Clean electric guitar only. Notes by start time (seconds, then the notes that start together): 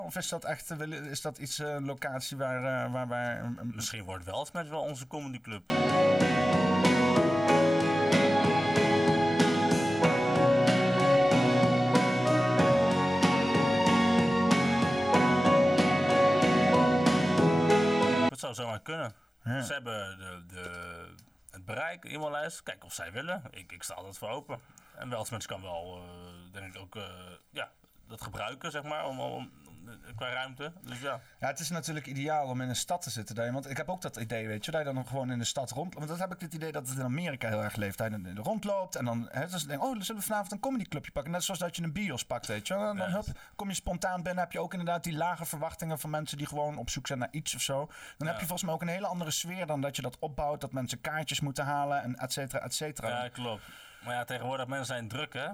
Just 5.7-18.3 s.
Already playing: F#2 C#3 F#3 B3 D#4 F#4
5.89 F#3 B3 D#4 F#4
6.21 F#3 B3 D#4 F#4
6.85 F#2 C#3 F#3 B3 D#4 F#4
7.16 B3 E4 G#4
7.48 G#3 B3 E4 G#4
7.80 B3 E4 G#4
8.12 G#3 B3 E4 G#4
8.44 B3 E4 G#4
8.75 G#3 B3 E4 G#4
9.40 G#3 B3 E4 G#4
9.72 B3 E4 G#4
10.03 B2 F#3 C#4 D#4 F#4
10.35 C#4 D#4 F#4
10.67 B2 F#3 C#4 D#4 F#4
10.99 C#4 D#4 F#4
11.31 F#3 C#4 D#4 F#4
11.95 B2 F#3 C#4 D#4 F#4
12.27 C#4 D#4 F#4
12.59 F#2 C#3 F#3 A#3 C#4 F#4
12.91 F#3 A#3 C#4 F#4
13.23 F#2 C#3 F#3 A#3 C#4 F#4
13.55 F#3 A#3 C#4 F#4
13.87 F#3 A#3 C#4 F#4
14.51 F#2 C#3 F#3 A#3 C#4 F#4
14.82 F#3 A#3 C#4 F#4
15.15 F#2 C#3 F#3 B3 D#4 F#4
15.46 F#3 B3 D#4 F#4
15.78 F#2 C#3 F#3 B3 D#4 F#4
16.10 F#3 B3 D#4 F#4
16.42 F#3 B3 D#4 F#4
17.06 F#2 C#3 F#3 B3 D#4 F#4
17.38 B3 E4 G#4
17.70 G#3 B3 E4 G#4
18.02 B3 E4 G#4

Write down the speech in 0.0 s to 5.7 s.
Of is dat echt is dat iets, een locatie waar... waar, waar misschien wordt wel met wel onze comedyclub.